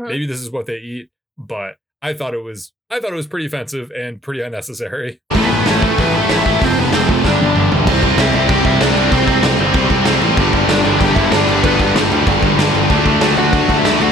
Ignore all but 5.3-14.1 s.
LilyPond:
<<
  \new Staff \with { instrumentName = "Lead electric guitar" } { \time 4/4 \key a \mixolydian \tempo 4 = 190 <a a'>16 <b b'>8. <cis' cis''>8 <a a'>8 <b b'>8 <a a'>8 <e' e''>4 | <c' c''>8 <b b'>8 <c' c''>8 <a a'>8 <d' d''>4. r8 | \key c \lydian r4 <e' e''>8 <e' e''>8 <g' g''>8 <e' e''>8 <d' d''>4 | <c' c''>4 r2. |
r4 <d' d''>8 <d' d''>8 <g' g''>8 <e' e''>8 <d' d''>4 | <b b'>4 r2. | r4. <fis' fis''>4~ <fis' fis''>16 <e' e''>8. <fis' fis''>8 | }
  \new Staff \with { instrumentName = "Distorted electric guitar" } { \clef bass \time 4/4 \key a \mixolydian <a, e a>8 <a, e a>8 <a, e a>8 <a, e a>8 <a, e a>8 <a, e a>8 <a, e a>8 <a, e a>8 | <f, c f>8 <f, c f>8 <f, c f>8 <f, c f>8 <g, d g>8 <g, d g>8 <g, d g>8 <g, d g>8 | \key c \lydian <c g c'>8 <c g c'>8 <c g c'>8 <c g c'>8 <c g c'>8 <c g c'>8 <c g c'>8 <c g c'>8 | <c g c'>8 <c g c'>8 <c g c'>8 <c g c'>8 <c g c'>8 <c g c'>8 <c g c'>8 <c g c'>8 |
<g, d g>8 <g, d g>8 <g, d g>8 <g, d g>8 <g, d g>8 <g, d g>8 <g, d g>8 <g, d g>8 | <g, d g>8 <g, d g>8 <g, d g>8 <g, d g>8 <g, d g>8 <g, d g>8 <g, d g>8 <g, d g>8 | <d a d'>8 <d a d'>8 <d a d'>8 <d a d'>8 <d a d'>8 <d a d'>8 <d a d'>8 <d a d'>8 | }
  \new Staff \with { instrumentName = "Overdriven electric guitar" } { \clef bass \time 4/4 \key a \mixolydian <a, e a>8 <a, e a>8 <a, e a>8 <a, e a>8 <a, e a>8 <a, e a>8 <a, e a>8 <a, e a>8 | <f, c f>8 <f, c f>8 <f, c f>8 <f, c f>8 <g, d g>8 <g, d g>8 <g, d g>8 <g, d g>8 | \key c \lydian <c g c'>8 <c g c'>8 <c g c'>8 <c g c'>8 <c g c'>8 <c g c'>8 <c g c'>8 <c g c'>8 | <c g c'>8 <c g c'>8 <c g c'>8 <c g c'>8 <c g c'>8 <c g c'>8 <c g c'>8 <c g c'>8 |
<g, d g>8 <g, d g>8 <g, d g>8 <g, d g>8 <g, d g>8 <g, d g>8 <g, d g>8 <g, d g>8 | <g, d g>8 <g, d g>8 <g, d g>8 <g, d g>8 <g, d g>8 <g, d g>8 <g, d g>8 <g, d g>8 | <d a d'>8 <d a d'>8 <d a d'>8 <d a d'>8 <d a d'>8 <d a d'>8 <d a d'>8 <d a d'>8 | }
  \new Staff \with { instrumentName = "Picked electric bass" } { \clef bass \time 4/4 \key a \mixolydian a,,8 a,,8 a,,8 a,,8 a,,4 a,,8 a,,8 | f,,8 f,,8 f,,8 f,,8 g,,8 g,,8 g,,8 g,,8 | \key c \lydian c,4 c,8 c,8 c,8 c,8 c,8 c,8 | c,8 c,8 c,8 g,,8 c,8 c,8 c,8 a,,8 |
g,,4 g,,8 g,,8 g,,8 g,,8 g,,8 g,,8 | g,,8 g,,8 g,,8 d,8 g,,8 g,,8 g,,8 g,,8 | d,4 d,8 d,8 d,8 d,8 d,8 d,8 | }
  \new DrumStaff \with { instrumentName = "Drums" } \drummode { \time 4/4 <hho bd>4 <hho sn>8 bd8 <hho bd>4 <hho sn>8 bd8 | <hho bd>4 <hho sn>8 bd8 <bd sn>8 tommh8 toml8 tomfh8 | <cymc bd>8 <cymc bd>8 <cymc sn>8 cymc8 <cymc bd>8 <cymc bd>8 <cymc sn>8 cymc8 | <cymc bd>8 <cymc bd>8 <cymc sn>8 cymc8 <cymc bd>8 <cymc bd>8 <cymc sn>8 cymc8 |
<cymc bd>8 <cymc bd>8 <cymc sn>8 cymc8 <cymc bd>8 <cymc bd>8 <cymc sn>8 cymc8 | <cymc bd>8 <cymc bd>8 <cymc sn>8 cymc8 <cymc bd>8 <cymc bd>8 <cymc sn>8 cymc8 | <cymc bd>8 <cymc bd>8 <cymc sn>8 cymc8 <cymc bd>8 <cymc bd>8 <cymc sn>8 cymc8 | }
>>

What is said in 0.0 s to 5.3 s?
Maybe this is what they eat. But I thought it was I thought it was pretty offensive and pretty unnecessary.